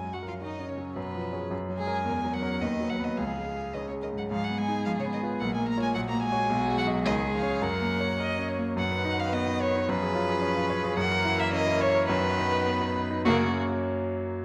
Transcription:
Already playing: grand piano F#2, cello G#3, violin G#5
0.04 grand piano F#3
0.13 cello F#3, violin F#4 F#5
0.23 cello F3, grand piano A#4
0.28 violin F4 F5
0.41 cello D#3, violin D#4 D#5, grand piano F#4
0.59 grand piano C#4
0.69 cello C#3, violin C#4 C#5
0.78 grand piano F#3
0.96 grand piano F#2, cello B2, violin B3 B4
1.15 grand piano F3
1.33 grand piano C#4 G#4
1.51 grand piano F#2
1.69 grand piano F#3
1.78 cello G#3, violin G#4 G#5
1.87 grand piano C#4 A#4
2.05 grand piano E2, violin A#4
2.24 grand piano F#3
2.34 cello F#3, violin F#5
2.42 grand piano C#4 A#4
2.61 grand piano D#2, cello D#3, violin B4 D#5
2.80 grand piano F#3
2.90 cello F#3, violin F#5
2.99 grand piano B3 B4
3.04 cello D#3, violin D#5
3.18 grand piano C#2, cello F3, violin G#4 F5
3.37 grand piano G#3
3.56 grand piano G#4
3.73 cello D#3, grand piano C#4, violin B4 D#5
3.88 cello C#3, violin C#5
3.93 grand piano G#3
4.01 cello D#3, violin A#4 D#5
4.13 grand piano G#2, cello F#3
4.18 violin F#5
4.30 grand piano G#2, cello F3, violin G#4 F5
4.43 cello F#3, violin F#5
4.50 grand piano B3
4.58 cello G#3, violin G#5
4.68 grand piano D#4 G#4
4.85 grand piano G#2, cello F3, violin F5
5.00 cello C#3, violin C#5
5.05 grand piano B3
5.13 cello D#3, violin D#5
5.23 grand piano F4 B4
5.40 grand piano A#1, cello F#3, violin A#4 F#5
5.53 cello G#3, violin G#5
5.59 grand piano A#3
5.68 cello A#3, violin A#5
5.77 grand piano F4 C#5
5.81 cello G#3, violin G#5
5.94 grand piano A#1, cello F#3, violin F#4 F#5
6.07 cello A#3, violin A#5
6.13 grand piano A#3
6.21 cello G#3, violin G#5
6.32 grand piano F#4 C#5
6.49 grand piano B1, violin F#4
6.68 grand piano G#3
6.76 cello F#3, violin F#5
6.87 grand piano F#4 D#5
7.05 grand piano C#2, cello D#3, violin G#4 D#5
7.24 grand piano G#3
7.34 cello F3, violin F5
7.42 grand piano C#4 C#5
7.62 grand piano F#2, cello F#3, violin A#4 F#5
7.81 grand piano A#3
8.00 grand piano C#5
8.20 grand piano A#4, violin D#5
8.39 grand piano C#4
8.49 violin C#5
8.58 grand piano A#3
8.77 grand piano F#2, cello D#3, violin B3 F#5
8.91 grand piano B4
9.05 grand piano D#4
9.18 grand piano B4, violin F5
9.32 grand piano B3, violin D#5
9.47 grand piano D#4
9.60 grand piano B4, violin C#5
9.75 grand piano D#4
9.89 grand piano F#2, cello F3, violin C#4 B4
10.02 grand piano G#4
10.15 grand piano F4
10.29 grand piano G#4
10.42 grand piano C#4
10.57 grand piano F4
10.70 grand piano C#5
10.84 grand piano G#4
10.97 grand piano F#2, cello E3, violin A#3 F#5
11.11 grand piano A#4
11.25 grand piano E4
11.38 grand piano A#4, violin E5
11.52 grand piano C#4, violin D#5
11.67 grand piano E4
11.80 grand piano C#5, violin C#5
11.95 grand piano A#4
12.09 grand piano F#2, cello D#3, violin B3 B4
12.23 grand piano B4
12.38 grand piano D#4
12.52 grand piano B4
12.66 grand piano B3
12.81 grand piano D#4
12.96 grand piano B4
13.11 grand piano D#4
13.25 grand piano F#2 F#3 A#3 C#4 C#5, cello C#3, violin A#3 F#4

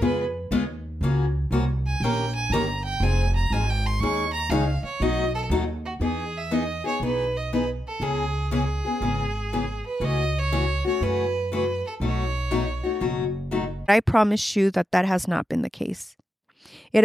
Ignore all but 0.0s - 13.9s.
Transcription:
0.01 upright bass F2, steel-string acoustic guitar C#3 G#3 B3 F4 G#4, fiddle B4
0.51 upright bass D#2, steel-string acoustic guitar C#3 G#3 B3 F4 G#4
1.01 upright bass C#2, steel-string acoustic guitar C#3 F3 A#3 C#4 F#4
1.51 upright bass C2, steel-string acoustic guitar C#3 F3 A#3 C#4 F#4
1.87 fiddle G#5
2.00 upright bass A#1, steel-string acoustic guitar D#3 A#3 C#4 G4, fiddle G5
2.05 steel-string acoustic guitar A#4
2.35 fiddle G#5
2.50 upright bass G1, steel-string acoustic guitar D#3 A#3 C#4 G4 A#4, fiddle A#5
2.84 fiddle G5
3.00 upright bass F1, steel-string acoustic guitar F3 C4 D#4 G#4, fiddle G#5
3.35 fiddle A#5
3.50 upright bass G#1, steel-string acoustic guitar F3 C4 D#4 G#4, fiddle G#5
3.69 fiddle G5
3.86 fiddle C6
4.00 upright bass D#2, steel-string acoustic guitar D#3 G#3 C#4 D#4 G#4, fiddle C#6
4.33 fiddle A#5
4.49 upright bass C#2, steel-string acoustic guitar D#3 G#3 C#4 D#4 G#4, fiddle F5
4.83 fiddle C#5, muted upright bass stroke
5.00 upright bass B1, steel-string acoustic guitar B2 F#3 A3 D#4 F#4, fiddle D#5
5.34 fiddle A4
5.50 upright bass D#2, steel-string acoustic guitar B2 F#3 A3 D#4 F#4
5.86 fiddle F#4
6.00 upright bass E2, steel-string acoustic guitar E3 B3 D#4 G#4, fiddle G#4
6.37 fiddle E5
6.51 steel-string acoustic guitar E3 B3 D#4 G#4, fiddle D#5
6.84 steel-string acoustic guitar B3 D#4 G#4, fiddle C#5
7.00 upright bass B1, steel-string acoustic guitar E3 B3 D#4 G#4
7.04 fiddle B4
7.37 fiddle D#5
7.53 steel-string acoustic guitar E3 B3 D#4 G#4, fiddle B4
7.87 fiddle A4
8.00 upright bass C#2, steel-string acoustic guitar C#3 E3 B3 C#4 G#4, fiddle G#4
8.51 steel-string acoustic guitar C#3 E3 B3 C#4 G#4, fiddle G#4
8.85 steel-string acoustic guitar B3 C#4 G#4
9.01 upright bass G#1, steel-string acoustic guitar C#3 E3 B3 C#4 G#4
9.53 steel-string acoustic guitar C#3 E3 B3 C#4 G#4
9.86 fiddle B4
10.00 upright bass C#2, steel-string acoustic guitar C#3 E3 A3 C#4 F#4, fiddle D#5
10.39 fiddle C#5
10.52 steel-string acoustic guitar C#3 E3 A3 C#4 F#4
10.85 steel-string acoustic guitar A3 C#4 F#4, fiddle C#5
11.01 upright bass F#2, steel-string acoustic guitar C#3 E3 A3 C#4 F#4, fiddle B4
11.52 steel-string acoustic guitar C#3 E3 A3 C#4 F#4, fiddle B4
11.87 fiddle A4
12.00 upright bass B1, steel-string acoustic guitar B2 F#3 A3 D#4 F#4
12.05 fiddle C#5
12.51 steel-string acoustic guitar B2 F#3 A3 D#4 F#4
12.83 steel-string acoustic guitar A3 D#4 F#4
13.00 upright bass F#1, steel-string acoustic guitar B2 F#3 A3 D#4 F#4
13.51 steel-string acoustic guitar B2 F#3 A3 D#4 F#4

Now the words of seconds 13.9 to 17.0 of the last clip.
I promise you that that has not been the case. It